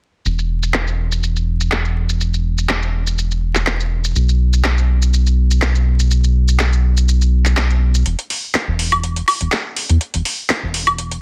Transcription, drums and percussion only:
0.26 shaker soft
0.39 shaker soft
0.63 shaker medium
0.74 clap loud
0.74 shaker soft
0.87 shaker soft
1.12 shaker medium
1.23 shaker soft
1.36 shaker soft
1.61 shaker medium
1.71 clap loud
1.71 shaker soft
1.85 shaker soft
2.09 shaker medium
2.21 shaker soft
2.34 shaker soft
2.58 shaker medium
2.69 clap loud
2.69 shaker soft
2.82 shaker soft
3.07 shaker medium
3.18 shaker soft
3.31 shaker soft
3.55 clap soft
3.55 shaker medium
3.67 clap loud
3.67 shaker soft
3.80 shaker soft
4.04 shaker medium
4.16 shaker soft
4.29 shaker soft
4.53 shaker medium
4.64 clap loud
4.64 shaker soft
4.78 shaker soft
5.02 shaker medium
5.14 shaker soft
5.27 shaker soft
5.51 shaker medium
5.62 clap loud
5.62 shaker soft
5.75 shaker soft
6.00 shaker medium
6.11 shaker soft
6.24 shaker soft
6.48 shaker medium
6.59 clap loud
6.59 shaker medium
6.73 shaker soft
6.97 shaker medium
7.09 shaker soft
7.22 shaker soft
7.45 clap soft
7.45 shaker medium
7.57 clap loud
7.57 shaker soft
7.70 shaker soft
7.95 shaker medium
8.06 closed hi-hat medium
8.19 closed hi-hat medium
8.30 open hi-hat loud
8.54 clap loud
8.54 closed hi-hat medium
8.79 open hi-hat medium
8.92 closed hi-hat medium
8.92 high woodblock medium
9.03 closed hi-hat medium
9.16 closed hi-hat soft
9.28 open hi-hat loud
9.28 high woodblock medium
9.41 closed hi-hat medium
9.52 clap loud
9.52 closed hi-hat medium
9.77 open hi-hat loud
9.89 closed hi-hat medium
10.01 closed hi-hat medium
10.14 closed hi-hat medium
10.25 open hi-hat loud
10.49 clap loud
10.49 closed hi-hat medium
10.74 open hi-hat loud
10.87 closed hi-hat soft
10.87 high woodblock medium
10.98 closed hi-hat medium
11.11 closed hi-hat soft

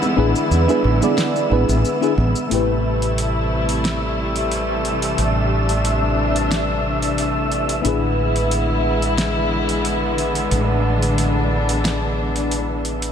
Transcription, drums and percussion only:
0.02 high bongo medium
0.02 high conga medium
0.02 shaker soft
0.36 shaker medium
0.51 high bongo medium
0.51 high conga medium
0.51 shaker medium
0.69 low conga medium
0.69 shaker soft
0.84 high bongo medium
1.02 high conga medium
1.02 low conga medium
1.02 shaker medium
1.18 snare medium
1.18 shaker soft
1.34 high bongo medium
1.34 shaker soft
1.51 high conga medium
1.69 high bongo medium
1.69 shaker medium
1.85 shaker soft
2.03 shaker soft
2.18 high bongo soft
2.18 high conga medium
2.36 shaker medium
2.51 open hi-hat soft
3.02 open hi-hat soft
3.18 open hi-hat soft
3.69 open hi-hat soft
3.85 snare medium
3.85 open hi-hat soft
4.36 open hi-hat soft
4.51 open hi-hat soft
4.85 open hi-hat soft
5.02 open hi-hat soft
5.18 open hi-hat soft
5.69 open hi-hat soft
5.85 open hi-hat soft
6.36 open hi-hat soft
6.51 snare medium
6.51 open hi-hat medium
7.02 open hi-hat soft
7.18 open hi-hat soft
7.52 open hi-hat soft
7.69 open hi-hat soft
7.85 open hi-hat soft
8.36 open hi-hat soft
8.51 open hi-hat soft
9.02 open hi-hat soft
9.18 snare medium
9.18 open hi-hat soft
9.69 open hi-hat soft
9.85 open hi-hat soft
10.18 open hi-hat soft
10.35 open hi-hat soft
10.51 open hi-hat soft
11.02 open hi-hat soft
11.18 open hi-hat soft
11.69 open hi-hat soft
11.85 snare medium
11.85 open hi-hat soft
12.36 open hi-hat soft
12.51 open hi-hat soft
12.85 open hi-hat soft
13.02 open hi-hat soft

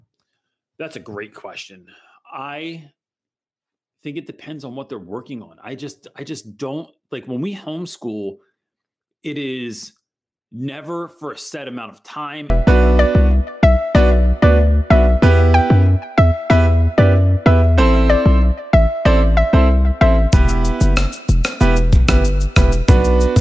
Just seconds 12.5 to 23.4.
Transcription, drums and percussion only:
20.33 kick loud
20.33 shaker medium
20.49 shaker medium
20.65 shaker medium
20.81 shaker medium
20.97 cross-stick medium
20.97 shaker medium
21.13 shaker medium
21.29 shaker soft
21.45 cross-stick medium
21.45 shaker medium
21.61 shaker medium
21.77 shaker medium
21.93 kick medium
21.93 shaker soft
22.08 kick medium
22.08 cross-stick medium
22.08 shaker medium
22.25 shaker medium
22.41 shaker soft
22.56 kick medium
22.56 cross-stick medium
22.56 shaker medium
22.72 shaker medium
22.88 kick loud
22.88 shaker medium
23.04 shaker medium
23.21 shaker medium
23.36 kick medium
23.36 shaker medium

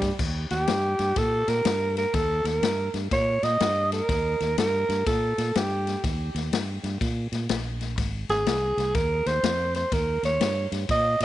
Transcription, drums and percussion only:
0.02 kick medium
0.02 snare soft
0.02 ride medium
0.19 kick loud
0.19 snare soft
0.19 crash medium
0.50 snare soft
0.50 ride medium
0.67 snare loud
0.67 ride medium
0.99 snare soft
0.99 ride medium
1.16 kick loud
1.16 snare soft
1.16 ride medium
1.48 snare soft
1.48 ride medium
1.65 snare loud
1.65 ride medium
1.97 snare soft
1.97 ride medium
2.14 kick loud
2.14 snare soft
2.14 ride medium
2.45 snare soft
2.45 ride medium
2.63 snare loud
2.63 ride medium
2.94 snare soft
2.94 ride medium
3.11 kick loud
3.11 snare soft
3.11 ride medium
3.43 snare soft
3.43 ride medium
3.60 snare loud
3.60 ride medium
3.92 snare soft
3.92 ride medium
4.09 kick loud
4.09 snare soft
4.09 ride medium
4.40 snare soft
4.40 ride soft
4.58 snare loud
4.58 ride medium
4.89 snare soft
4.89 ride medium
5.06 kick loud
5.06 snare soft
5.06 ride medium
5.38 snare soft
5.38 ride medium
5.55 snare loud
5.55 ride medium
5.87 snare soft
5.87 ride medium
6.04 kick loud
6.04 snare soft
6.04 ride medium
6.36 snare soft
6.36 ride medium
6.53 snare medium
6.53 ride medium
6.84 snare soft
6.84 ride medium
7.01 kick medium
7.01 snare soft
7.01 ride medium
7.32 snare soft
7.32 ride medium
7.49 snare loud
7.49 ride medium
7.81 snare soft
7.81 ride medium
7.98 kick loud
7.98 snare soft
7.98 ride medium
8.29 snare soft
8.29 ride soft
8.46 snare medium
8.46 ride medium
8.78 snare soft
8.78 ride medium
8.95 kick loud
8.95 snare soft
8.95 ride medium
9.26 snare soft
9.26 ride medium
9.44 snare loud
9.44 ride medium
9.74 snare soft
9.74 ride medium
9.92 kick loud
9.92 snare soft
9.92 ride medium
10.23 snare soft
10.23 ride medium
10.41 snare loud
10.41 ride medium
10.72 snare soft
10.72 ride medium
10.89 kick medium
10.89 snare soft
10.89 ride medium
11.20 snare soft
11.20 ride medium

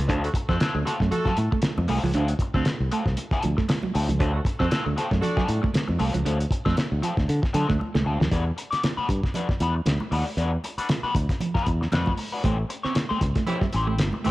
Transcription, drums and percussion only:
0.09 kick loud
0.09 closed hi-hat medium
0.24 closed hi-hat medium
0.34 kick medium
0.34 closed hi-hat medium
0.49 kick medium
0.49 snare soft
0.60 snare loud
0.60 closed hi-hat medium
0.60 high conga medium
0.87 snare soft
0.87 closed hi-hat medium
1.00 kick medium
1.00 snare soft
1.12 closed hi-hat medium
1.12 muted conga soft
1.12 low conga medium
1.26 kick medium
1.26 snare soft
1.37 closed hi-hat medium
1.37 muted conga medium
1.52 kick medium
1.62 snare loud
1.62 closed hi-hat medium
1.62 high conga medium
1.78 high conga medium
1.88 open hi-hat medium
2.04 high conga medium
2.14 closed hi-hat medium
2.28 closed hi-hat soft
2.39 kick medium
2.39 closed hi-hat medium
2.39 muted conga soft
2.54 kick medium
2.65 snare loud
2.65 closed hi-hat medium
2.65 high conga medium
2.91 closed hi-hat medium
3.06 kick medium
3.06 snare soft
3.17 closed hi-hat medium
3.17 muted conga soft
3.31 kick medium
3.31 snare soft
3.42 closed hi-hat medium
3.42 muted conga soft
3.58 kick medium
3.58 snare soft
3.69 snare loud
3.69 closed hi-hat medium
3.69 high conga medium
3.83 high conga medium
3.95 open hi-hat medium
4.08 closed hi-hat medium
4.08 high conga medium
4.20 kick medium
4.20 closed hi-hat medium
4.45 kick medium
4.45 closed hi-hat medium
4.60 kick medium
4.60 snare soft
4.71 snare loud
4.71 closed hi-hat medium
4.71 high conga medium
4.98 snare soft
4.98 closed hi-hat medium
5.11 kick medium
5.11 snare soft
5.22 closed hi-hat medium
5.22 muted conga medium
5.22 low conga medium
5.37 kick medium
5.37 snare soft
5.48 closed hi-hat medium
5.48 muted conga medium
5.64 kick medium
5.74 snare loud
5.74 closed hi-hat medium
5.74 high conga medium
5.88 high conga medium
5.99 open hi-hat medium
6.14 closed hi-hat medium
6.14 high conga medium
6.26 closed hi-hat medium
6.40 closed hi-hat soft
6.51 kick medium
6.51 closed hi-hat medium
6.66 kick medium
6.66 snare soft
6.77 snare loud
6.77 closed hi-hat medium
6.77 high conga medium
7.03 closed hi-hat medium
7.17 kick medium
7.17 snare soft
7.29 closed hi-hat medium
7.29 muted conga medium
7.43 kick loud
7.43 snare soft
7.54 closed hi-hat medium
7.54 muted conga medium
7.70 kick medium
7.70 snare soft
7.81 high conga medium
7.95 snare medium
7.95 high conga medium
8.21 snare medium
8.32 kick loud
8.32 closed hi-hat medium
8.58 closed hi-hat medium
8.72 snare soft
8.72 closed hi-hat medium
8.83 snare loud
8.83 closed hi-hat medium
8.83 high conga medium
9.09 kick loud
9.09 closed hi-hat medium
9.23 kick medium
9.23 snare soft
9.34 closed hi-hat medium
9.34 muted conga soft
9.34 low conga medium
9.49 kick medium
9.49 snare soft
9.60 closed hi-hat medium
9.60 muted conga medium
9.86 snare loud
9.86 closed hi-hat medium
9.86 high conga medium
10.00 high conga medium
10.12 open hi-hat medium
10.38 closed hi-hat medium
10.64 closed hi-hat medium
10.64 muted conga soft
10.78 closed hi-hat medium
10.89 snare loud
10.89 closed hi-hat medium
10.89 high conga medium
11.15 kick loud
11.15 closed hi-hat medium
11.29 kick medium
11.29 snare soft
11.29 closed hi-hat soft
11.41 closed hi-hat medium
11.41 muted conga medium
11.41 low conga medium
11.55 kick medium
11.55 snare soft
11.66 kick medium
11.66 closed hi-hat medium
11.66 muted conga medium
11.82 snare soft
11.92 snare loud
11.92 closed hi-hat medium
11.92 high conga medium
12.06 kick medium
12.06 high conga medium
12.18 open hi-hat medium
12.44 kick loud
12.44 closed hi-hat medium
12.70 closed hi-hat medium
12.85 snare soft
12.95 snare loud
12.95 closed hi-hat medium
12.95 high conga medium
13.21 kick loud
13.21 snare soft
13.21 closed hi-hat medium
13.35 kick medium
13.35 snare soft
13.35 closed hi-hat soft
13.47 closed hi-hat medium
13.47 muted conga soft
13.47 low conga medium
13.61 kick medium
13.61 snare soft
13.72 closed hi-hat medium
13.72 muted conga medium
13.98 snare loud
13.98 closed hi-hat medium
13.98 high conga medium
14.13 high conga medium
14.24 open hi-hat medium

